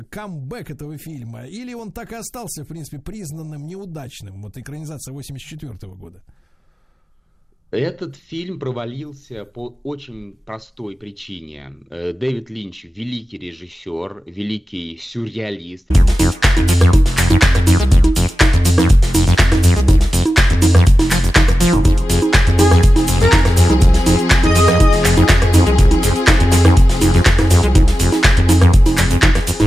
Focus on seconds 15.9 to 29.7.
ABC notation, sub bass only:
X:1
M:4/4
L:1/16
Q:1/4=122
K:Fm
V:1 name="Sub bass" clef=bass
C,, z F,,, z2 F,,2 z2 F,,,2 z F,,2 z C,,- | C,, z F,,, z2 F,,2 z2 F,,,2 z F,,2 z C,,- | C,, z F,,, z2 F,,2 z2 F,,,2 z F,,,2 z F,,,- | F,,, z F,,, z2 F,,2 z2 F,,,2 z F,,2 z C,,- |
C,, z F,,, z2 F,,2 z2 F,,,2 z F,,2 z C,,- | C,, z F,,, z2 F,,2 z2 F,,,2 z F,,2 z C,,- | C,, z F,,, z2 F,,2 z2 F,,,2 z F,,, z2 E,,, |]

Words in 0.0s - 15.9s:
камбэк этого фильма, или он так и остался, в принципе, признанным неудачным, вот экранизация 84 года? Этот фильм провалился по очень простой причине. Э, Дэвид Линч– великий режиссер, великий сюрреалист,